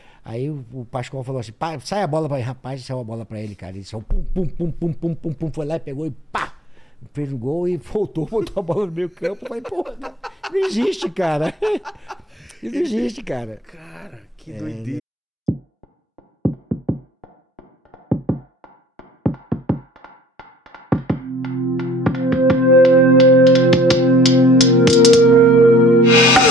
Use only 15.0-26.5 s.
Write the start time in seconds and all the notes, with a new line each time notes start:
15.48 kick, closed hi-hat
15.83 closed hi-hat
16.18 closed hi-hat
16.45 kick, closed hi-hat
16.53 closed hi-hat
16.71 kick, closed hi-hat
16.89 kick, closed hi-hat
17.24 closed hi-hat
17.59 closed hi-hat
17.85 closed hi-hat
17.94 closed hi-hat
18.11 kick, closed hi-hat
18.29 kick, closed hi-hat
18.64 closed hi-hat
18.99 closed hi-hat
19.26 kick, closed hi-hat
19.34 closed hi-hat
19.52 kick, closed hi-hat
19.69 kick, closed hi-hat
19.96 closed hi-hat
20.04 closed hi-hat
20.39 closed hi-hat
20.66 closed hi-hat
20.74 closed hi-hat
20.92 kick, closed hi-hat
20.95 closed hi-hat
20.98 closed hi-hat
21.09 C4, kick, closed hi-hat
21.18 F4
21.45 closed hi-hat
21.79 closed hi-hat
21.94 C5
22.06 kick, closed hi-hat
22.15 closed hi-hat
22.32 kick, closed hi-hat
22.50 kick, closed hi-hat
22.85 closed hi-hat
23.20 closed hi-hat
23.47 closed hi-hat
23.55 closed hi-hat
23.73 kick, closed hi-hat
23.90 kick, closed hi-hat
24.26 closed hi-hat
24.46 A#4
24.61 closed hi-hat
24.87 kick, closed hi-hat
24.90 closed hi-hat
24.93 closed hi-hat
25.05 closed hi-hat
25.13 kick, closed hi-hat
26.01 reverse cymbal
26.36 snare
26.45 high tom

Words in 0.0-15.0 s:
Aí o, o Pascoal falou assim: "Pá, sai a bola para ele. Rapaz, saiu a bola para ele, cara. Ele saiu pum, pum, pum, pum, pum, pum, pum, foi lá e pegou e pá! Fez um gol e voltou, botou a bola no meio campo. Falei, porra, não, existe, cara. Não existe, cara. Cara, que É, doideira.